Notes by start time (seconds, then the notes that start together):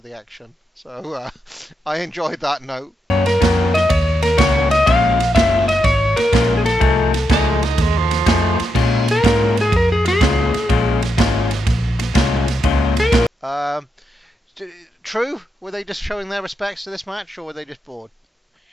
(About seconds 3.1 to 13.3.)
Already playing: F#2 D#3 A#3 C#4 F#4 C#5
3.25 A#4, muted clean electric guitar stroke, snare, ride
3.41 F2 D#3 A#3 C#4 F#4, kick, snare, ride
3.74 D#5, muted clean electric guitar stroke, snare, ride
3.89 D#2 C#5, muted clean electric guitar stroke, kick, ride
4.22 A#4, muted clean electric guitar stroke, snare, ride
4.37 C#2 D#3 A#3 C#4 F#4 C#5, kick, snare, ride
4.71 D#5, muted clean electric guitar stroke, snare, ride
4.86 A#1 A#2 G#3 C#4 F4 F5, kick, ride
5.20 muted clean electric guitar stroke, snare, ride
5.35 F#1 A#2 G#3 C#4 F4 E5, kick, snare, ride
5.68 D#5, muted clean electric guitar stroke, snare, ride
5.84 G#1 C#5, muted clean electric guitar stroke, kick, snare, ride
6.16 A#4, muted clean electric guitar stroke, snare, ride
6.33 A#1 A#2 G#3 C#4 F4, kick, snare, ride
6.57 G#4
6.65 A4, muted clean electric guitar stroke, snare, ride
6.80 C2 F3 A3 D#4 G#4, kick, ride
7.14 muted clean electric guitar stroke, snare, ride
7.30 C#2 F3 A3 D#4 G#4, kick, snare, ride
7.48 G#3
7.63 D#4, muted clean electric guitar stroke, snare, ride
7.78 D#2 G#3, muted clean electric guitar stroke, kick, snare, ride
7.97 F3
8.11 muted clean electric guitar stroke, snare, ride
8.26 F2 F3 A3 D#4 G#4, kick, snare, ride
8.59 muted clean electric guitar stroke, muted fingered electric bass stroke, snare, ride
8.75 A#2 G#3 C#4 F4, kick, snare, crash
9.08 A#4, muted clean electric guitar stroke, snare, ride
9.23 G#2 A#2 G#3 C#4 F4, kick, snare, ride
9.57 G#4, muted clean electric guitar stroke, snare, ride
9.72 F2, muted clean electric guitar stroke, kick, ride
9.76 A#4
9.92 G#4
10.05 G#4, muted clean electric guitar stroke, snare, ride
10.21 C#2 A#2 G#3 C#4 F4, kick, snare, ride
10.53 muted clean electric guitar stroke, snare, ride
10.69 A#1 A#2 G#3 C#4 F4, kick, ride
11.02 muted clean electric guitar stroke, snare, ride
11.17 G#1 A#2 G#3 C#4 F4, kick, snare, ride
11.51 muted clean electric guitar stroke, snare, ride
11.67 A#1, muted clean electric guitar stroke, kick, snare, ride
11.99 muted clean electric guitar stroke, snare, ride
12.14 C2 A#2 G#3 C#4 F4, kick, snare, ride
12.48 muted clean electric guitar stroke, snare, ride
12.64 C#2 A#2 G#3 C#4 F4, kick, ride
12.96 A#4, muted clean electric guitar stroke, snare, ride
13.12 A#1 A#2 G#3 C#4 F4, kick, snare, ride